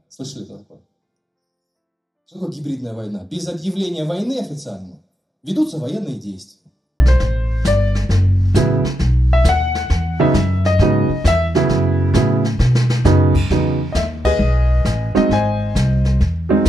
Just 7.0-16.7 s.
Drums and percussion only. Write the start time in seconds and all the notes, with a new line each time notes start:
7.05 snare
7.20 brush sweep, snare
7.65 snare, hi-hat pedal
7.95 snare
8.10 brush sweep, snare
8.55 snare, hi-hat pedal
8.85 snare
8.99 brush sweep, snare
9.45 snare, hi-hat pedal
9.75 snare
9.90 brush sweep, snare
10.34 snare, hi-hat pedal
10.65 snare
10.79 brush sweep, snare
11.25 snare, hi-hat pedal
11.55 snare
11.69 brush sweep, snare
12.14 snare, hi-hat pedal
12.44 snare
12.60 snare
12.75 snare
12.90 snare
13.05 snare, hi-hat pedal
13.35 kick, crash
13.50 brush sweep, snare
13.95 snare, hi-hat pedal
14.25 kick, ride
14.40 brush sweep
14.85 snare, hi-hat pedal
15.15 snare
15.31 brush sweep, snare
15.76 snare, hi-hat pedal
16.05 snare
16.20 brush sweep, snare
16.65 snare, hi-hat pedal